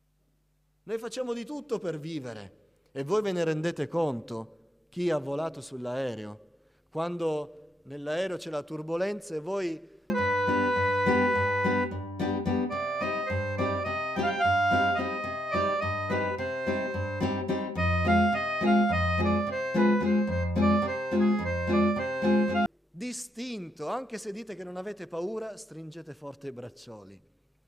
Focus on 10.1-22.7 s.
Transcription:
10.14 11.84 B4 loud
10.18 10.61 G2 medium
10.47 10.66 G3 medium
10.47 10.67 B3 soft
10.47 10.66 D4 medium
10.47 10.67 G4 medium
10.76 11.19 G2 medium
11.06 11.24 G3 medium
11.06 11.24 B3 medium
11.06 11.25 D4 medium
11.06 11.25 G4 medium
11.35 11.77 G2 medium
11.64 11.82 G3 medium
11.64 11.82 B3 medium
11.64 11.82 D4 medium
11.64 11.82 G4 medium
11.91 12.32 G2 medium
12.19 12.37 G3 medium
12.19 12.37 B3 medium
12.19 12.37 D4 medium
12.19 12.38 G4 medium
12.46 12.63 G3 medium
12.46 12.63 B3 medium
12.46 12.63 D4 medium
12.46 12.64 G4 medium
12.70 13.15 C3 medium
12.70 13.02 D5 medium
13.00 13.19 G3 medium
13.00 13.20 C4 medium
13.00 13.20 D#4 medium
13.00 13.20 G4 medium
13.00 13.29 D#5 loud
13.27 13.72 G2 medium
13.27 13.55 C5 medium
13.58 13.76 G3 medium
13.58 13.77 C4 medium
13.58 13.77 D#4 medium
13.58 13.78 G4 medium
13.58 13.83 D5 medium
13.84 14.29 C3 medium
13.84 14.16 D#5 loud
14.16 14.34 G3 medium
14.16 14.34 C4 medium
14.16 14.35 D#4 medium
14.16 14.35 G4 medium
14.16 14.22 G5 medium
14.23 14.29 F5 medium
14.23 14.42 G5 medium
14.40 14.98 F5 loud
14.44 14.85 G2 medium
14.71 14.89 G3 medium
14.71 14.89 C4 medium
14.71 14.89 D#4 medium
14.71 14.90 G4 medium
14.95 15.15 G3 medium
14.95 15.16 C4 medium
14.95 15.16 D#4 soft
14.95 15.54 D#5 medium
15.00 15.16 G4 medium
15.24 15.66 C3 medium
15.51 15.72 G3 medium
15.51 15.72 C4 medium
15.51 15.72 D#4 medium
15.51 15.80 D5 loud
15.56 15.73 G4 medium
15.80 16.24 G2 medium
15.80 16.11 D#5 medium
16.10 16.28 G3 medium
16.10 16.28 C4 medium
16.10 16.29 D#4 medium
16.10 16.29 G4 medium
16.10 16.35 B4 medium
16.38 16.81 C3 medium
16.38 17.19 C5 medium
16.67 16.85 G3 medium
16.67 16.85 C4 medium
16.67 16.86 D#4 medium
16.67 16.86 G4 medium
16.94 17.35 G2 medium
17.20 17.39 G3 medium
17.20 17.40 C4 medium
17.20 17.40 D#4 medium
17.20 17.40 G4 medium
17.48 17.66 G3 medium
17.48 17.66 C4 medium
17.48 17.67 D#4 medium
17.48 17.67 G4 medium
17.75 18.18 F2 medium
17.75 18.07 D#5 loud
18.05 18.23 G#3 medium
18.05 18.23 C4 medium
18.05 18.24 F4 medium
18.05 18.24 G#4 medium
18.05 18.34 F5 loud
18.33 18.75 C3 medium
18.33 18.64 D#5 loud
18.61 18.79 G#3 medium
18.61 18.80 C4 medium
18.61 18.80 F4 medium
18.61 18.81 G#4 medium
18.66 18.92 F5 medium
18.89 19.32 F2 medium
18.89 19.21 D#5 loud
19.18 19.36 G#3 medium
19.18 19.37 C4 medium
19.18 19.37 F4 medium
19.18 19.37 G#4 medium
19.25 19.49 D5 medium
19.47 19.87 C3 medium
19.52 19.78 C5 loud
19.74 19.92 G#3 medium
19.74 19.92 C4 medium
19.74 19.92 F4 medium
19.74 19.92 G#4 medium
19.74 20.02 B4 medium
20.00 20.18 G#3 medium
20.00 20.18 C4 medium
20.00 20.18 F4 soft
20.00 20.19 G#4 medium
20.06 20.29 C5 medium
20.27 20.69 F2 medium
20.27 20.43 C5 medium
20.56 20.74 G#3 medium
20.56 20.74 C4 medium
20.56 20.74 F4 medium
20.56 20.75 G#4 medium
20.62 20.86 D5 loud
20.82 21.25 C3 medium
20.88 21.16 C5 medium
21.11 21.30 G#3 medium
21.11 21.30 C4 medium
21.11 21.30 F4 medium
21.11 21.31 G#4 medium
21.20 21.44 G#4 medium
21.39 21.82 F2 medium
21.45 21.73 C5 medium
21.67 21.86 G#3 medium
21.67 21.87 C4 medium
21.67 21.87 F4 medium
21.67 21.87 G#4 medium
21.72 21.98 D5 medium
21.96 22.37 C3 medium
21.96 22.53 C5 medium
22.22 22.40 G#3 medium
22.22 22.41 C4 medium
22.22 22.41 F4 medium
22.22 22.42 G#4 medium
22.48 22.66 G#3 medium
22.48 22.66 C4 medium
22.48 22.66 F4 soft
22.48 22.66 G#4 medium
22.55 22.66 F5 medium

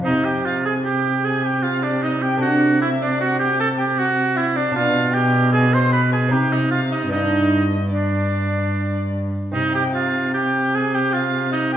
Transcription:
0.03 4.72 C3 soft
0.03 2.36 C4 soft
0.03 2.37 D#4 soft
0.03 0.26 D#4 medium
0.07 0.28 D#5 medium
0.25 0.47 G4 medium
0.25 0.46 G5 medium
0.45 0.65 F4 medium
0.45 0.55 F5 medium
0.65 0.74 G#4 medium
0.65 0.85 G#5 soft
0.85 1.26 G4 medium
0.85 1.27 G5 medium
1.24 1.45 G#4 medium
1.24 1.47 G#5 medium
1.44 1.64 G4 medium
1.44 1.65 G5 medium
1.63 1.84 F4 medium
1.63 1.83 F5 medium
1.83 2.04 D4 medium
1.83 2.03 D5 medium
2.02 2.24 D#4 medium
2.02 2.12 D#5 medium
2.22 2.41 G4 medium
2.22 2.44 G5 medium
2.38 4.69 A3 soft
2.38 4.70 D4 soft
2.42 2.80 F#4 medium
2.42 2.82 F#5 medium
2.82 2.90 E4 medium
2.82 3.03 E5 medium
3.02 3.20 D4 medium
3.02 3.23 D5 medium
3.20 3.39 F#4 medium
3.20 3.40 F#5 medium
3.39 3.59 G4 medium
3.39 3.61 G5 medium
3.59 3.69 A4 medium
3.59 3.77 A5 medium
3.78 4.00 G4 medium
3.78 3.86 G5 medium
3.97 4.38 F#4 medium
3.97 4.35 F#5 medium
4.36 4.58 E4 medium
4.36 4.44 E5 medium
4.56 4.75 D4 medium
4.56 4.75 D5 medium
4.72 6.28 B2 soft
4.72 6.33 B2 medium
4.72 6.26 D4 soft
4.72 5.16 F4 medium
4.72 5.13 F5 medium
5.14 5.52 G4 medium
5.14 5.52 G5 medium
5.53 5.75 G#4 medium
5.53 5.62 G#5 medium
5.74 5.92 C5 medium
5.74 5.93 C6 medium
5.92 6.12 B4 medium
5.92 6.01 B5 medium
6.12 6.33 G#4 medium
6.12 6.20 G#5 medium
6.29 7.08 C3 soft
6.29 7.11 C3 medium
6.29 7.08 C4 soft
6.29 7.09 D#4 soft
6.29 6.54 G4 medium
6.29 6.51 G5 medium
6.52 6.70 D#4 medium
6.52 6.60 D#5 medium
6.71 6.80 F4 medium
6.71 6.93 F5 medium
6.91 7.11 D#4 medium
6.91 7.12 D#5 medium
7.09 9.30 G2 soft
7.09 9.31 G2 soft
7.09 9.50 B3 soft
7.09 9.50 D4 soft
7.09 7.64 D#4 medium
7.13 7.92 D#5 medium
7.93 9.10 D4 medium
7.93 9.12 D5 soft
9.52 11.77 C3 soft
9.52 11.77 C3 medium
9.52 11.77 C4 soft
9.52 11.77 D#4 soft
9.52 9.73 D#4 medium
9.52 9.74 D#5 medium
9.74 9.84 G4 medium
9.74 9.94 G5 medium
9.94 10.33 F4 medium
9.94 10.34 F5 medium
10.34 10.76 G4 medium
10.34 10.76 G5 medium
10.74 10.96 G#4 medium
10.74 10.96 G#5 medium
10.94 11.15 G4 medium
10.94 11.16 G5 medium
11.14 11.52 F4 medium
11.14 11.52 F5 medium
11.52 11.72 D#4 medium
11.52 11.60 D#5 medium
11.72 11.77 G4 medium
11.72 11.77 G5 medium

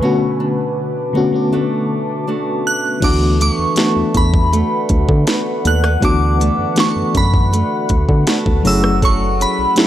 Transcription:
0.00 3.02 B2 medium
0.00 1.03 D3 medium
0.00 1.04 A3 medium
0.00 1.04 B3 medium
0.00 1.05 C#4 medium
0.00 1.15 F#4 medium
0.00 1.55 B4 medium
0.00 2.98 B4 medium
0.00 3.00 A5 medium
0.00 3.00 D6 medium
0.05 1.06 F#4 loud
0.40 1.53 D4 medium
1.13 1.30 D3 medium
1.13 1.32 A3 medium
1.13 1.32 B3 medium
1.13 1.33 C#4 medium
1.13 1.53 F#4 medium
1.17 1.33 F#4 loud
1.31 2.68 D3 medium
1.31 2.69 A3 medium
1.31 2.70 B3 medium
1.31 2.70 C#4 medium
1.36 2.71 F#4 medium
1.52 2.27 A3 medium
1.52 2.28 D4 medium
1.52 2.28 F#4 medium
2.27 3.40 A3 medium
2.27 3.78 D4 medium
2.27 3.03 F#4 medium
2.67 3.01 F#6 loud
3.00 3.51 D2 loud
3.00 6.01 D3 medium
3.00 3.69 E3 medium
3.00 3.70 A3 medium
3.00 3.70 B3 medium
3.00 3.71 D4 medium
3.00 3.78 F#4 medium
3.00 8.61 B4 medium
3.00 8.61 D5 medium
3.00 9.86 F#5 medium
3.00 3.42 D6 loud
3.00 kick loud
3.00 closed hi-hat medium
3.00 crash loud
3.05 3.71 F#4 medium
3.40 3.77 A3 medium
3.40 3.53 D6 loud
3.40 closed hi-hat medium
3.53 4.18 C#6 loud
3.59 3.66 E2 soft
3.76 5.12 E3 medium
3.76 5.13 A3 medium
3.76 4.52 A3 medium
3.76 5.13 B3 medium
3.76 5.27 B3 medium
3.76 5.14 D4 medium
3.76 5.28 F#4 medium
3.76 snare loud
3.76 closed hi-hat medium
3.80 5.15 F#4 medium
3.96 4.04 E2 soft
4.14 4.63 E2 medium
4.14 5.71 B5 loud
4.14 kick medium
4.14 closed hi-hat medium
4.34 kick loud
4.53 5.27 A3 medium
4.53 closed hi-hat medium
4.89 5.06 D2 medium
4.89 kick loud
4.89 closed hi-hat medium
5.09 5.25 D3 loud
5.09 kick medium
5.27 5.65 A3 medium
5.27 5.65 B3 medium
5.27 6.03 F#4 medium
5.27 snare loud
5.27 closed hi-hat medium
5.65 5.97 D#2 medium
5.65 5.84 A3 medium
5.65 6.05 F#6 loud
5.65 closed hi-hat medium
5.84 6.77 B3 medium
5.84 cross-stick loud
6.00 6.51 D2 loud
6.00 8.72 D3 medium
6.00 6.69 E3 medium
6.00 6.70 A3 medium
6.00 6.70 B3 medium
6.00 6.71 D4 medium
6.00 6.78 F#4 medium
6.00 kick loud
6.00 closed hi-hat medium
6.05 6.72 F#4 medium
6.05 6.81 D6 loud
6.40 6.77 A3 medium
6.40 closed hi-hat medium
6.59 6.66 F#2 soft
6.76 8.12 E3 medium
6.76 8.13 A3 medium
6.76 7.52 A3 medium
6.76 8.13 B3 medium
6.76 8.27 B3 medium
6.76 8.14 D4 medium
6.76 8.28 F#4 medium
6.76 snare loud
6.76 closed hi-hat medium
6.80 8.15 F#4 medium
6.80 7.17 C#6 loud
6.96 7.04 F#2 soft
7.15 7.63 F#2 medium
7.15 8.71 B5 loud
7.15 kick medium
7.15 closed hi-hat medium
7.34 kick loud
7.53 8.27 A3 medium
7.53 closed hi-hat medium
7.89 8.06 D2 medium
7.89 kick medium
7.89 closed hi-hat medium
8.09 8.25 D3 loud
8.09 kick medium
8.27 8.64 A3 medium
8.27 8.73 B3 medium
8.27 9.78 F#4 medium
8.27 snare loud
8.27 closed hi-hat medium
8.46 8.62 D2 loud
8.46 kick medium
8.63 9.46 F#1 loud
8.63 9.66 F#3 medium
8.63 9.01 F#3 medium
8.63 9.66 A3 medium
8.63 9.86 A3 medium
8.63 9.67 C#4 medium
8.63 9.67 E4 medium
8.63 9.86 E6 medium
8.63 open hi-hat medium
8.67 9.68 G#4 medium
8.67 9.01 E6 loud
8.84 cross-stick loud
9.02 9.86 F#3 medium
9.02 9.78 A4 medium
9.02 9.42 C#6 loud
9.02 kick loud
9.02 closed hi-hat medium
9.40 9.76 C#4 medium
9.40 9.86 B5 medium
9.40 closed hi-hat medium
9.59 9.66 B1 soft
9.75 9.86 F#3 medium
9.75 9.86 A3 medium
9.75 9.86 C#4 medium
9.75 9.86 E4 medium
9.75 9.86 A4 medium
9.75 snare loud
9.75 closed hi-hat medium
9.80 9.85 G4 medium

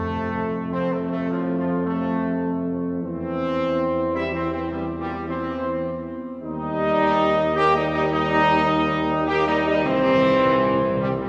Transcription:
0.00 3.03 F2 medium
0.00 0.68 C3 medium
0.00 0.68 A3 loud
0.00 0.68 A4 medium
0.71 0.90 F3 medium
0.71 0.90 C4 medium
0.71 0.89 C5 medium
0.92 1.01 C3 medium
0.92 1.11 A3 medium
0.92 1.10 A4 medium
1.12 1.29 C3 medium
1.12 1.29 A3 medium
1.12 1.29 A4 medium
1.30 1.57 A2 medium
1.30 1.56 F3 medium
1.30 1.43 F4 medium
1.58 1.85 A2 medium
1.58 1.84 F3 medium
1.58 1.85 F4 medium
1.86 2.70 C3 medium
1.86 2.68 A3 medium
1.86 2.70 A4 medium
3.01 6.15 E2 medium
3.01 4.11 E3 medium
3.01 4.11 C4 loud
3.01 4.10 C5 medium
4.13 4.32 G3 medium
4.13 4.23 E4 loud
4.13 4.31 E5 loud
4.33 4.50 E3 medium
4.33 4.52 C4 loud
4.33 4.41 C5 medium
4.51 4.60 E3 medium
4.51 4.70 C4 medium
4.51 4.69 C5 medium
4.69 4.83 C3 medium
4.69 4.85 G3 medium
4.69 4.84 G4 medium
4.99 5.12 A#2 medium
4.99 5.28 G3 loud
4.99 5.27 G4 medium
5.28 6.10 E3 medium
5.28 6.10 C4 loud
5.28 6.10 C5 medium
6.41 9.87 D#2 medium
6.41 7.52 G3 loud
6.41 7.53 D#4 loud
6.41 7.53 D#5 loud
7.56 7.75 A#3 loud
7.56 7.74 G4 loud
7.56 7.74 G5 loud
7.75 7.95 G3 medium
7.75 7.85 D#4 loud
7.75 7.93 D#5 medium
7.94 8.13 G3 loud
7.94 8.03 D#4 loud
7.94 8.11 D#5 medium
8.12 9.24 G3 loud
8.12 9.23 D#4 loud
8.12 9.23 D#5 loud
9.27 9.45 A#3 loud
9.27 9.45 G4 loud
9.27 9.36 G5 loud
9.47 9.65 G3 loud
9.47 9.65 D#4 loud
9.47 9.64 D#5 medium
9.66 9.84 G3 loud
9.66 9.84 D#4 loud
9.66 9.84 D#5 medium
9.84 11.29 C2 medium
9.84 9.91 C3 soft
9.84 10.99 E3 loud
9.84 10.96 C4 loud
9.84 11.01 C5 loud
9.92 9.98 C3 soft
10.00 10.06 C3 soft
10.07 10.13 C3 soft
10.15 10.21 C3 soft
10.22 10.29 C3 soft
10.30 10.36 C3 soft
10.37 10.44 C3 soft
10.45 10.51 C3 soft
10.52 10.58 C3 soft
10.59 10.65 C3 soft
10.66 10.73 C3 soft
10.74 10.79 C3 soft
10.81 10.87 C3 medium
10.89 10.96 C3 medium
10.97 11.03 C3 medium
10.97 11.18 C3 medium
10.97 11.08 G3 loud
11.01 11.11 C3 medium
11.01 11.10 G4 medium
11.12 11.18 C3 medium
11.19 11.29 A#2 medium
11.19 11.27 C3 medium
11.19 11.29 G3 medium
11.19 11.29 G4 medium

